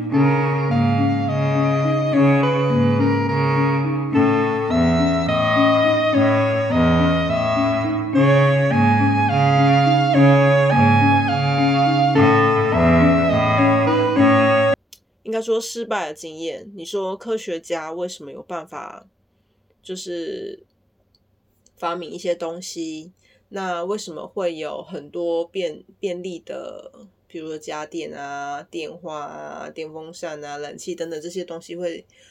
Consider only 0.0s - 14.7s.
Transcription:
0.11 cello C#3, marimba C#4, soprano saxophone A#4
0.69 cello G#2, marimba A#3, soprano saxophone F5
0.98 marimba C#4
1.26 cello C#3, soprano saxophone D#5
1.55 marimba C#4
1.84 marimba D#4
2.12 cello C#3, marimba C#4, soprano saxophone C#5
2.43 soprano saxophone B4
2.70 cello G#2, marimba A#3
2.99 marimba C#4, soprano saxophone A#4
3.27 cello C#3, soprano saxophone A#4
3.56 marimba C#4
3.84 marimba D#4
4.13 cello A2, marimba C#4, soprano saxophone A4
4.70 cello E2, marimba B3, soprano saxophone E5
4.99 marimba C#4
5.27 cello A2, soprano saxophone D#5
5.56 marimba C#4
5.84 marimba D#4
6.13 cello A2, marimba C#4, soprano saxophone C#5
6.70 cello E2, marimba B3, soprano saxophone D#5
6.99 marimba C#4
7.28 cello A2, soprano saxophone E5
7.56 marimba C#4
7.85 marimba D#4
8.13 cello C#3, marimba C#4, soprano saxophone C#5
8.71 cello G#2, marimba A#3, soprano saxophone G#5
9.00 marimba C#4
9.29 cello C#3, soprano saxophone F5
9.57 marimba C#4
9.86 marimba D#4
10.14 cello C#3, marimba C#4, soprano saxophone C#5
10.71 cello G#2, marimba A#3, soprano saxophone G#5
11.01 marimba C#4
11.28 cello C#3, soprano saxophone F5
11.58 marimba C#4
11.86 marimba D#4
12.15 cello A2, marimba C#4, soprano saxophone A4
12.73 cello E2, marimba B3, soprano saxophone E5
13.01 marimba C#4
13.29 cello A2, soprano saxophone D#5
13.58 marimba C#4, soprano saxophone C#5
13.87 marimba D#4, soprano saxophone B4
14.16 cello A2, marimba C#4, soprano saxophone C#5

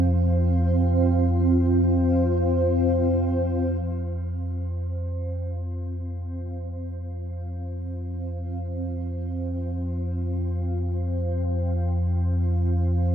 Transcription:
Already playing: synth drone F2 F3, ambient pad C4 F4 C5 F5
3.82 synth drone F2 F3

